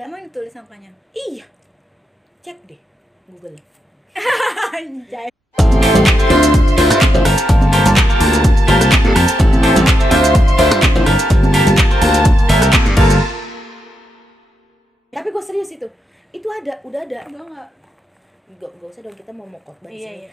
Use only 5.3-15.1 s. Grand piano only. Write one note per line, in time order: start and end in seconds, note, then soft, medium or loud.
5.58 5.92 C4 medium
5.58 5.92 E4 medium
5.58 5.92 G4 medium
5.58 5.92 A4 medium
5.95 6.27 C4 medium
5.95 6.27 E4 medium
5.95 6.27 G4 medium
5.95 6.28 A4 medium
6.30 6.75 D4 medium
6.30 6.75 F4 medium
6.30 6.75 C5 loud
6.30 6.75 E5 medium
6.77 7.11 D4 medium
6.77 7.11 F4 medium
6.77 7.11 C5 medium
6.77 7.11 E5 medium
7.14 7.21 D4 loud
7.14 7.21 E4 medium
7.14 7.21 F4 medium
7.14 7.21 C5 loud
7.48 7.82 A#3 medium
7.48 7.83 F4 medium
7.48 7.83 G4 medium
7.48 7.83 A5 medium
7.85 8.18 A#3 medium
7.85 8.18 F4 medium
7.85 8.18 G4 medium
7.85 8.18 A5 medium
8.20 8.65 A#3 medium
8.20 8.65 F4 medium
8.20 8.65 G4 medium
8.20 8.66 A5 loud
8.68 9.01 A#3 medium
8.68 9.02 F4 medium
8.68 9.02 G4 medium
8.68 9.02 A5 medium
9.04 9.11 A#3 loud
9.04 9.11 F4 medium
9.04 9.11 G4 medium
9.04 9.11 A4 loud
9.39 9.73 C4 medium
9.39 9.73 E4 medium
9.39 9.73 G4 medium
9.39 9.73 A4 medium
9.76 10.08 C4 medium
9.76 10.08 E4 medium
9.76 10.08 G4 medium
9.76 10.09 A4 medium
10.10 10.56 D4 medium
10.10 10.56 F4 medium
10.10 10.56 C5 loud
10.10 10.56 E5 medium
10.58 10.92 D4 medium
10.58 10.92 F4 medium
10.58 10.92 C5 loud
10.58 10.92 E5 medium
10.95 11.02 D4 loud
10.95 11.02 E4 medium
10.95 11.02 F4 medium
10.95 11.02 C5 loud
11.30 11.63 A#3 medium
11.30 11.64 F4 medium
11.30 11.64 G4 medium
11.30 11.64 A5 medium
11.66 11.99 A#3 medium
11.66 11.99 F4 medium
11.66 11.99 G4 medium
11.66 11.99 A5 medium
12.01 12.46 A#3 medium
12.01 12.46 F4 medium
12.01 12.47 G4 medium
12.01 12.47 A5 loud
12.72 12.85 A#3 medium
12.72 12.85 F4 medium
12.72 12.85 G4 medium
12.72 12.85 A4 loud
12.96 13.14 A#3 medium
12.96 13.15 F4 medium
12.96 13.15 G4 medium
12.96 13.15 A4 medium